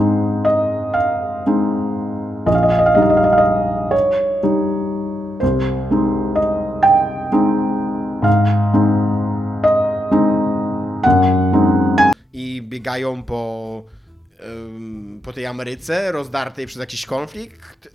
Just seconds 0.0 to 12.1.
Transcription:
felt piano
Already playing: G#2 G#3 C4 D#4 C5
0.45 D#5
0.94 F5
1.46 G#3 C4 D#4
2.46 A#1 D#5
2.55 F5
2.63 D#5
2.71 F5
2.79 D#5
2.86 F5
2.95 G3 D#4 D#5
3.02 F5
3.10 D#5
3.17 F5
3.24 D#5
3.33 F5
3.38 D#5
3.91 C#5
4.43 G3 D#4
5.40 C2 C5
5.91 G#3 C4 D#4
6.36 D#5
6.83 G5
7.32 G#3 C4 D#4
8.22 G#2 F5
8.73 G#3 C4 D#4
9.64 D#5
10.11 G#3 C4 D#4
11.03 F#2 F#5
11.53 G#3 C4 D#4
11.98 G#5

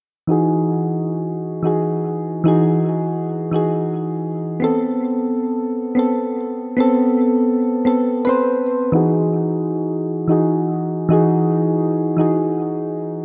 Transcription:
synth keys
0.27 E3 D#4 F#4
0.31 G#4
1.63 E3 D#4 F#4
1.67 G#4
2.44 E3 D#4 F#4 G#4
3.51 E3 D#4 F#4
3.56 G#4
4.60 B3 C4
4.64 A4
5.95 B3 C4
5.99 A4
6.77 B3 C4 A4
7.85 B3 C4 A4
8.25 C4 B4
8.29 C5
8.92 E3 D#4 F#4 G#4
10.28 E3 D#4 F#4
10.32 G#4
11.09 E3 D#4 F#4
11.13 G#4
12.17 E3 D#4 F#4
12.21 G#4

